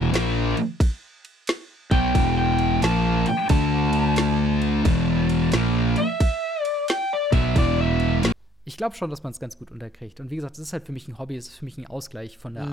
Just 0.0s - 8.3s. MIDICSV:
0, 0, Header, 1, 5, 480
1, 0, Start_track
1, 0, Key_signature, 1, "minor"
1, 0, Tempo, 676437
1, 1528, Time_signature, 4, 2, 24, 8
1, 5907, End_track
2, 0, Start_track
2, 0, Title_t, "Electric slide guitar"
2, 0, Program_c, 0, 29
2, 0, Note_on_c, 0, 76, 84
2, 224, Note_off_c, 0, 76, 0
2, 1360, Note_on_c, 0, 79, 91
2, 1674, Note_off_c, 0, 79, 0
2, 1688, Note_on_c, 0, 79, 83
2, 1998, Note_off_c, 0, 79, 0
2, 2009, Note_on_c, 0, 81, 81
2, 2318, Note_off_c, 0, 81, 0
2, 2333, Note_on_c, 0, 79, 77
2, 2483, Note_off_c, 0, 79, 0
2, 2486, Note_on_c, 0, 81, 96
2, 3898, Note_off_c, 0, 81, 0
2, 4242, Note_on_c, 0, 76, 107
2, 4697, Note_off_c, 0, 76, 0
2, 4697, Note_on_c, 0, 74, 107
2, 4866, Note_off_c, 0, 74, 0
2, 4894, Note_on_c, 0, 79, 79
2, 5046, Note_off_c, 0, 79, 0
2, 5060, Note_on_c, 0, 74, 77
2, 5204, Note_off_c, 0, 74, 0
2, 5207, Note_on_c, 0, 76, 86
2, 5363, Note_off_c, 0, 76, 0
2, 5378, Note_on_c, 0, 74, 84
2, 5529, Note_off_c, 0, 74, 0
2, 5539, Note_on_c, 0, 76, 85
2, 5791, Note_off_c, 0, 76, 0
2, 5907, End_track
3, 0, Start_track
3, 0, Title_t, "Distorted electric guitar"
3, 0, Program_c, 1, 30
3, 0, Note_on_c, 1, 40, 92
3, 0, Note_on_c, 1, 47, 97
3, 0, Note_on_c, 1, 52, 95
3, 79, Note_off_c, 1, 40, 0
3, 80, Note_off_c, 1, 47, 0
3, 81, Note_off_c, 1, 52, 0
3, 91, Note_on_c, 1, 46, 92
3, 94, Note_on_c, 1, 53, 89
3, 95, Note_on_c, 1, 58, 100
3, 393, Note_off_c, 1, 46, 0
3, 394, Note_off_c, 1, 53, 0
3, 395, Note_off_c, 1, 58, 0
3, 1362, Note_on_c, 1, 47, 85
3, 1364, Note_on_c, 1, 54, 92
3, 1368, Note_on_c, 1, 59, 91
3, 1519, Note_off_c, 1, 47, 0
3, 1525, Note_off_c, 1, 54, 0
3, 1527, Note_off_c, 1, 59, 0
3, 1527, Note_on_c, 1, 47, 105
3, 1528, Note_on_c, 1, 40, 95
3, 1531, Note_on_c, 1, 52, 106
3, 2002, Note_off_c, 1, 40, 0
3, 2002, Note_off_c, 1, 47, 0
3, 2004, Note_off_c, 1, 52, 0
3, 2007, Note_on_c, 1, 46, 89
3, 2009, Note_on_c, 1, 53, 93
3, 2014, Note_on_c, 1, 58, 94
3, 2310, Note_off_c, 1, 46, 0
3, 2311, Note_off_c, 1, 53, 0
3, 2314, Note_off_c, 1, 58, 0
3, 2482, Note_on_c, 1, 50, 86
3, 2487, Note_on_c, 1, 57, 87
3, 2487, Note_on_c, 1, 62, 88
3, 3439, Note_on_c, 1, 40, 87
3, 3440, Note_off_c, 1, 50, 0
3, 3440, Note_off_c, 1, 57, 0
3, 3442, Note_off_c, 1, 62, 0
3, 3443, Note_on_c, 1, 47, 98
3, 3443, Note_on_c, 1, 52, 101
3, 3918, Note_off_c, 1, 40, 0
3, 3920, Note_off_c, 1, 47, 0
3, 3920, Note_off_c, 1, 52, 0
3, 3924, Note_on_c, 1, 46, 80
3, 3927, Note_on_c, 1, 53, 90
3, 3928, Note_on_c, 1, 58, 88
3, 4229, Note_off_c, 1, 46, 0
3, 4230, Note_off_c, 1, 53, 0
3, 4231, Note_off_c, 1, 58, 0
3, 5194, Note_on_c, 1, 47, 84
3, 5197, Note_on_c, 1, 54, 94
3, 5199, Note_on_c, 1, 59, 102
3, 5360, Note_off_c, 1, 47, 0
3, 5361, Note_off_c, 1, 54, 0
3, 5362, Note_off_c, 1, 59, 0
3, 5364, Note_on_c, 1, 40, 91
3, 5369, Note_on_c, 1, 47, 104
3, 5370, Note_on_c, 1, 52, 98
3, 5837, Note_off_c, 1, 47, 0
3, 5840, Note_on_c, 1, 46, 84
3, 5842, Note_off_c, 1, 40, 0
3, 5842, Note_off_c, 1, 52, 0
3, 5845, Note_on_c, 1, 53, 96
3, 5847, Note_on_c, 1, 58, 102
3, 5907, Note_off_c, 1, 46, 0
3, 5907, Note_off_c, 1, 53, 0
3, 5907, Note_off_c, 1, 58, 0
3, 5907, End_track
4, 0, Start_track
4, 0, Title_t, "Fingered electric bass"
4, 0, Program_c, 2, 33
4, 84, Note_on_c, 2, 34, 85
4, 377, Note_off_c, 2, 34, 0
4, 1360, Note_on_c, 2, 35, 98
4, 1516, Note_off_c, 2, 35, 0
4, 1529, Note_on_c, 2, 28, 86
4, 1980, Note_off_c, 2, 28, 0
4, 2007, Note_on_c, 2, 34, 88
4, 2298, Note_off_c, 2, 34, 0
4, 2484, Note_on_c, 2, 38, 90
4, 3417, Note_off_c, 2, 38, 0
4, 3443, Note_on_c, 2, 28, 90
4, 3897, Note_off_c, 2, 28, 0
4, 3926, Note_on_c, 2, 34, 93
4, 4217, Note_off_c, 2, 34, 0
4, 5199, Note_on_c, 2, 35, 92
4, 5356, Note_off_c, 2, 35, 0
4, 5367, Note_on_c, 2, 28, 93
4, 5820, Note_off_c, 2, 28, 0
4, 5847, Note_on_c, 2, 34, 88
4, 5907, Note_off_c, 2, 34, 0
4, 5907, End_track
5, 0, Start_track
5, 0, Title_t, "Drums"
5, 97, Note_on_c, 9, 51, 83
5, 109, Note_on_c, 9, 38, 99
5, 168, Note_off_c, 9, 51, 0
5, 180, Note_off_c, 9, 38, 0
5, 406, Note_on_c, 9, 51, 60
5, 477, Note_off_c, 9, 51, 0
5, 569, Note_on_c, 9, 36, 103
5, 573, Note_on_c, 9, 51, 85
5, 640, Note_off_c, 9, 36, 0
5, 644, Note_off_c, 9, 51, 0
5, 885, Note_on_c, 9, 51, 61
5, 956, Note_off_c, 9, 51, 0
5, 1045, Note_on_c, 9, 51, 76
5, 1057, Note_on_c, 9, 38, 102
5, 1116, Note_off_c, 9, 51, 0
5, 1128, Note_off_c, 9, 38, 0
5, 1357, Note_on_c, 9, 36, 98
5, 1358, Note_on_c, 9, 51, 60
5, 1428, Note_off_c, 9, 36, 0
5, 1429, Note_off_c, 9, 51, 0
5, 1525, Note_on_c, 9, 36, 91
5, 1526, Note_on_c, 9, 51, 81
5, 1596, Note_off_c, 9, 36, 0
5, 1597, Note_off_c, 9, 51, 0
5, 1835, Note_on_c, 9, 51, 62
5, 1906, Note_off_c, 9, 51, 0
5, 2003, Note_on_c, 9, 51, 85
5, 2015, Note_on_c, 9, 38, 99
5, 2074, Note_off_c, 9, 51, 0
5, 2086, Note_off_c, 9, 38, 0
5, 2312, Note_on_c, 9, 51, 66
5, 2383, Note_off_c, 9, 51, 0
5, 2478, Note_on_c, 9, 51, 94
5, 2483, Note_on_c, 9, 36, 97
5, 2549, Note_off_c, 9, 51, 0
5, 2554, Note_off_c, 9, 36, 0
5, 2787, Note_on_c, 9, 51, 68
5, 2858, Note_off_c, 9, 51, 0
5, 2954, Note_on_c, 9, 51, 88
5, 2966, Note_on_c, 9, 38, 101
5, 3025, Note_off_c, 9, 51, 0
5, 3037, Note_off_c, 9, 38, 0
5, 3276, Note_on_c, 9, 51, 63
5, 3347, Note_off_c, 9, 51, 0
5, 3443, Note_on_c, 9, 51, 84
5, 3444, Note_on_c, 9, 36, 99
5, 3514, Note_off_c, 9, 51, 0
5, 3515, Note_off_c, 9, 36, 0
5, 3757, Note_on_c, 9, 51, 68
5, 3828, Note_off_c, 9, 51, 0
5, 3915, Note_on_c, 9, 51, 85
5, 3927, Note_on_c, 9, 38, 103
5, 3986, Note_off_c, 9, 51, 0
5, 3998, Note_off_c, 9, 38, 0
5, 4229, Note_on_c, 9, 51, 65
5, 4300, Note_off_c, 9, 51, 0
5, 4402, Note_on_c, 9, 36, 94
5, 4402, Note_on_c, 9, 51, 91
5, 4473, Note_off_c, 9, 36, 0
5, 4473, Note_off_c, 9, 51, 0
5, 4718, Note_on_c, 9, 51, 64
5, 4789, Note_off_c, 9, 51, 0
5, 4883, Note_on_c, 9, 51, 78
5, 4895, Note_on_c, 9, 38, 98
5, 4954, Note_off_c, 9, 51, 0
5, 4966, Note_off_c, 9, 38, 0
5, 5197, Note_on_c, 9, 36, 100
5, 5199, Note_on_c, 9, 51, 64
5, 5268, Note_off_c, 9, 36, 0
5, 5269, Note_off_c, 9, 51, 0
5, 5363, Note_on_c, 9, 51, 81
5, 5364, Note_on_c, 9, 36, 93
5, 5434, Note_off_c, 9, 36, 0
5, 5434, Note_off_c, 9, 51, 0
5, 5675, Note_on_c, 9, 51, 59
5, 5746, Note_off_c, 9, 51, 0
5, 5841, Note_on_c, 9, 51, 80
5, 5853, Note_on_c, 9, 38, 102
5, 5907, Note_off_c, 9, 38, 0
5, 5907, Note_off_c, 9, 51, 0
5, 5907, End_track
0, 0, End_of_file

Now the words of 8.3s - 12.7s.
ich glaube schon, dass man es ganz gut unterkriegt. Und wie gesagt, es ist halt für mich ein Hobby, es ist für mich ein Ausgleich von der mhm.